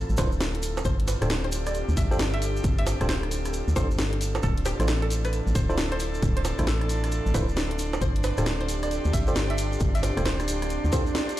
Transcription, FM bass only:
0.10 A1
0.18 D1
0.85 G1
1.22 D1
1.89 D2
1.97 G1
2.64 G1
3.01 D1
3.68 D2
3.76 G1
4.43 D1
4.80 A1
5.47 A1
5.55 D1
6.22 D1
6.59 A1
7.26 A1
7.34 D1
8.01 G1
8.38 D1
9.05 D2
9.13 G1
9.81 G1
10.17 D1
10.84 D2

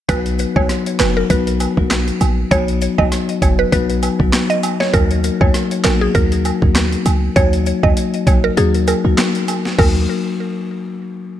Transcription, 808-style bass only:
0.09 B1
0.56 B1
1.00 F#1
1.30 B1
1.77 B1
2.21 A#1
2.51 B1
2.98 B1
3.42 F#1
3.72 B1
4.20 A#1
4.94 D#2
5.41 D#2
5.85 A#1
6.15 D#2
6.62 D#2
7.06 C#2
7.36 D#2
7.83 D#2
8.27 A#1
8.57 D#2
9.05 C#2
9.79 D#2

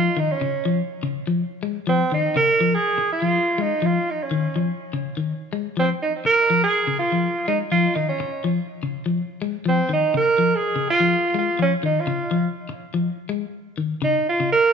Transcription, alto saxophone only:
Already playing: F4
0.19 D#4
0.32 C#4
1.89 C4
2.14 D#4
2.37 A#4
2.74 G#4
3.13 F4
3.61 D#4
3.86 F4
4.11 D#4
4.23 C#4
5.79 C4
6.02 D#4
6.26 A#4
6.64 G#4
6.99 F4
7.48 D#4
7.71 F4
7.95 D#4
8.09 C#4
9.69 C4
9.93 D#4
10.17 A#4
10.56 G#4
10.90 F4
11.39 F4
11.62 C#4
11.86 D#4
12.00 F4
14.04 D#4
14.29 F4
14.52 A#4

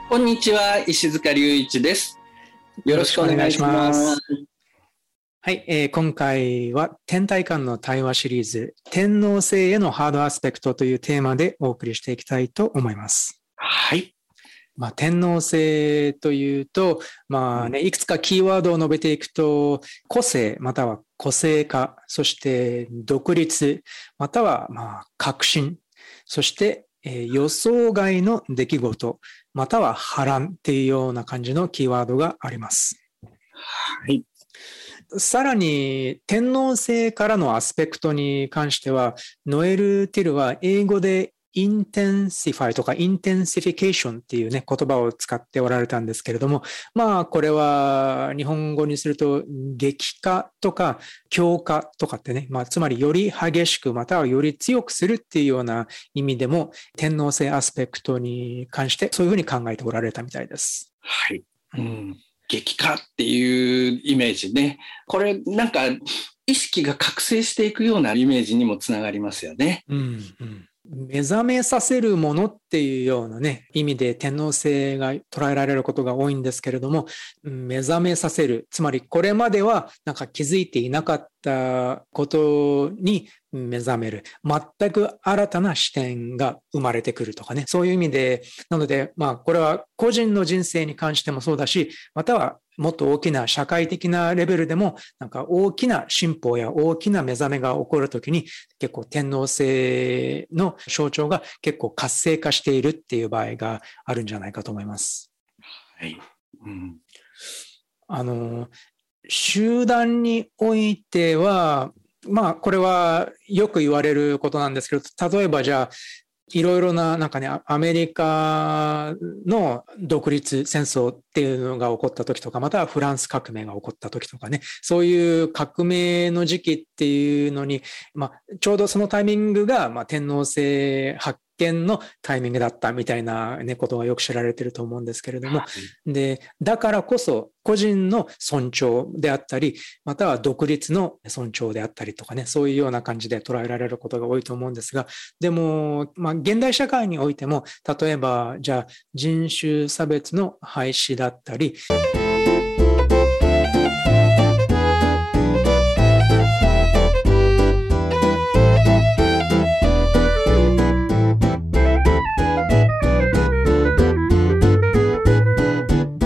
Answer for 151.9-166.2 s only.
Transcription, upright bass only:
Already playing: E2
152.14 F1
152.78 C2
153.41 D2
154.05 A1
154.69 E2
155.34 B1
155.97 A1
156.61 E1
157.25 G1
157.90 E2
158.54 A1
159.18 E2
159.82 E1
160.46 B1
161.09 A1
161.41 E2
161.73 C2
162.06 D2
162.25 muted upright bass stroke
162.37 E2
162.69 A1
162.89 muted upright bass stroke
163.02 B1
163.33 C2
163.65 D2
163.97 E2
164.30 F2
164.61 G2
164.93 G#2
165.13 muted upright bass stroke
165.25 A2
165.57 B2
165.89 D3
166.21 C3

